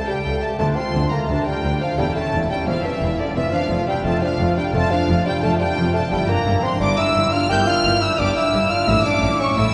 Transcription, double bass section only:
0.25 C#2
0.59 D2
0.94 D2
1.29 D2
1.64 D2
1.98 E1
2.33 E1
2.67 E1
3.02 E1
3.36 F1
3.70 F1
4.05 F1
4.39 F1
4.74 F1
5.08 F1
5.43 F1
5.77 F1
6.12 G1
6.46 G1
6.81 G1
7.16 G1
7.50 G1
7.84 G1
8.19 G1
8.54 G1
8.88 A1
9.23 A1
9.58 A1

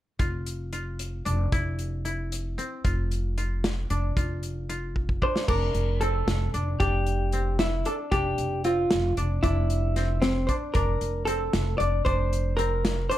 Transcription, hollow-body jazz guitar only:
5.23 C5
5.48 A#4
6.01 A4
6.80 G4
7.60 E4
7.86 A4
8.11 G4
8.65 F4
9.43 E4
10.22 C4
10.47 C5
10.74 A#4
11.25 A4
11.78 D5
12.05 C5
12.57 A#4
13.10 C5

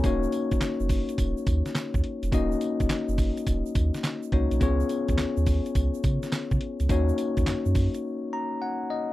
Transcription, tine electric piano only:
0.04 A#3 C#4 D#4 F#4 C#5
2.32 A#3 C#4 D#4 F#4 D#5
4.33 A#3 C#4 D#4 F#4 C#5
4.60 B3 C#4 F4 G#4 C#5
6.89 A#3 C#4 D#4 F#4 C#5
8.33 A#5
8.62 F#5
8.90 D#5

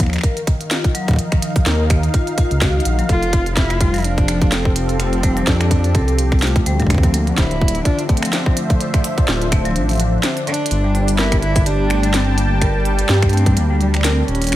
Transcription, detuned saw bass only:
Already playing: D#2
1.66 D#2
2.51 C#2
2.85 A#1
3.09 F1
5.47 F2
5.95 C2
6.66 D2
7.38 D1
9.28 D1
9.76 A1
10.71 G1
13.09 G2
13.57 D2
14.28 D#1

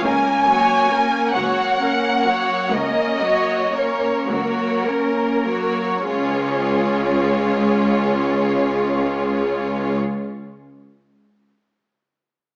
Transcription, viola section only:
0.03 A#3 C#4
0.46 F#3 A#3
0.89 A#3 C#4
1.34 F#3 A#3
1.79 A#3 C#4
2.25 F#3 A#3
2.72 A#3 C#4
3.21 F#3 A#3
3.73 A#3 C#4
4.28 F#3 A#3
4.86 A#3 C#4
5.46 F#3 A#3
6.06 G#3 C#4

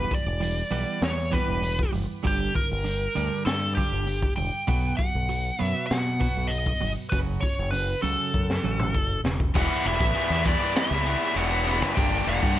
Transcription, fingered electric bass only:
0.26 E1
0.71 B1
1.02 E2
1.48 E1
1.94 F#1
2.25 G1
2.71 G1
3.17 D2
3.46 G2
3.93 G1
4.38 E1
4.68 B1
5.15 B1
5.61 F#2
5.91 B2
6.37 B1
6.83 G1
7.13 F#1
7.59 F#1
8.03 C#2
8.34 F#2
8.64 A1
8.95 F#1
9.24 E1
9.55 E1
9.85 E1
10.00 A1
10.30 E2
10.91 C#2
11.36 E1
11.82 F#1
11.97 G1
12.27 E1
12.43 G2

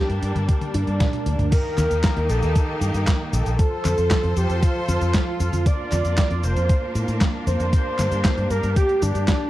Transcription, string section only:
Already playing: G3 A#3 D4
1.53 D#3 A#3 D#4 G4
3.59 F3 F4 A4 C5
5.66 A#3 D4
7.73 G4

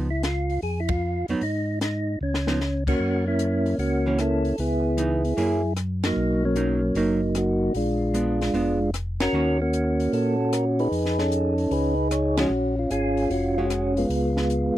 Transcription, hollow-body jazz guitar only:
1.29 F#3 B3 D#4
2.48 F3 B3 D#4
4.06 E3 A#3 C#4
4.97 E3 B3 D#4
5.37 F#3 A#3 E4 G#4
6.56 F#3 A#3 D#4
6.96 F#3 A#3 D#4
8.14 G#3 B3 D4
8.54 G#3 B3 D4
9.34 D#3 A#3 C#4 F#4
12.38 F3 G#3 C#4
13.58 G#3 C#4

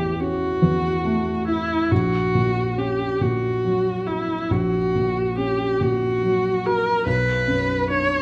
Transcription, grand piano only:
Already playing: A1 E2
0.20 C#4
0.62 E2
1.05 A3
1.48 E4
1.91 A#1
2.35 A#2
2.78 C#4
3.21 A#2
3.65 F#3
4.08 F#4
4.50 A#1
4.95 A#2
5.38 C#4
5.81 A#2
6.23 F#3
6.65 F#4
7.06 B1
7.48 F#2
7.90 D4

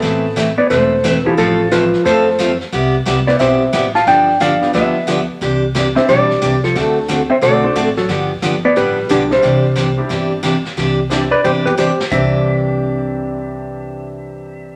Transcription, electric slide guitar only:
0.58 B4 D5
0.70 A4 C5
1.12 B4
1.26 E4 G4
1.38 F4 A4
1.72 F4 B4
2.06 A4 C5
3.27 B4 D5
3.40 C5 E5
3.95 F5 A5
4.08 D5 G5
4.41 D5 F5
4.75 B4 E5
5.96 C5 E5
6.09 G4 D5
6.64 F4 A4
7.30 C5 E5
7.43 A4 D5
7.98 F#4 A4
8.65 B4 D5
8.77 G4 B4
9.11 D4 G4
9.32 G4 C5
11.31 B4 D5
11.45 G4 C5
11.66 G4 B4
11.78 G4 C5
12.12 E5

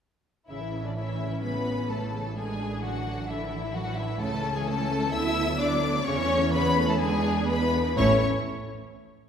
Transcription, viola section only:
0.49 C#3 C#4
0.62 E3
0.73 C#3
0.85 E3
0.97 C#3
1.09 E3
1.20 C#3
1.32 E3
1.44 C#3
1.55 E3
1.67 C#3
1.79 E3
1.90 C#3
2.03 E3
2.14 C#3
2.26 E3
2.37 D3 D4
2.48 E3
2.60 D3
2.71 E3
2.83 D3
2.95 E3
3.06 D3
3.18 E3
3.30 D3
3.41 E3
3.53 D3
3.64 E3
3.75 D3
3.86 E3
3.98 D3
4.09 E3
4.21 C#3 C#4
4.32 E3
4.44 C#3
4.55 E3
4.68 C#3
4.79 E3
4.90 C#3
5.02 E3
5.13 D3 B3
5.24 F#3
5.35 D3
5.46 F#3
5.58 D3
5.70 F#3
5.82 D3
5.94 F#3
6.06 C#3 C#4
6.17 E3
6.29 A3
6.41 E3
6.53 C#3
6.65 E3
6.77 A3
6.88 E3
7.00 D3 D4
7.11 E3
7.24 G#3
7.35 B3
7.48 G#3
7.61 E3
7.74 D3
7.86 E3
7.98 A3 E4

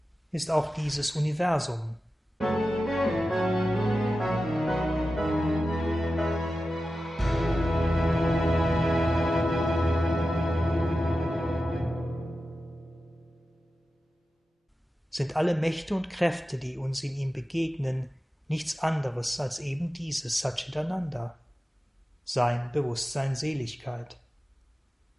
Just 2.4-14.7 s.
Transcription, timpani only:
7.19 E2
7.26 E2
7.32 E2
7.38 E2
7.45 E2
7.52 E2
7.58 E2
7.66 E2
7.72 E2
7.79 E2
7.86 E2
7.93 E2
8.00 E2
8.07 E2
8.14 E2
8.22 E2
8.29 E2
8.36 E2
8.43 E2
8.49 E2
8.56 E2
8.63 E2
8.70 E2
8.78 E2
8.84 E2
8.92 E2
8.99 E2
9.06 E2
9.14 E2
9.21 E2
9.28 E2
9.35 E2
9.42 E2
9.49 E2
9.56 E2
9.63 E2
9.69 E2
9.76 E2
9.83 E2
9.91 E2
9.98 E2
10.05 E2
10.12 E2
10.19 E2
10.26 E2
10.33 E2
10.40 E2
10.47 E2
10.54 E2
10.62 E2
10.69 E2
10.76 E2
10.83 E2
10.90 E2
10.96 E2
11.04 E2
11.11 E2
11.17 E2
11.24 E2
11.31 E2
11.38 E2
11.45 E2
11.52 E2
11.59 E2
11.66 E2
11.72 E2
11.79 E2
11.86 E2

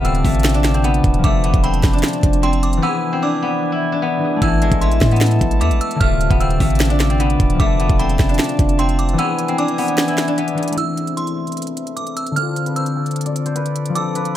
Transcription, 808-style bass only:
Already playing: D1
0.25 A1
1.04 D1
1.24 F1
1.54 E1
1.84 F1
2.23 F1
4.42 A1
4.62 G#1
4.72 A1
5.01 A2
5.41 A1
5.61 E2
5.71 A1
6.01 D1
6.31 D1
6.60 A1
7.40 D1
7.60 F1
7.90 E1
8.19 F1
8.59 F1

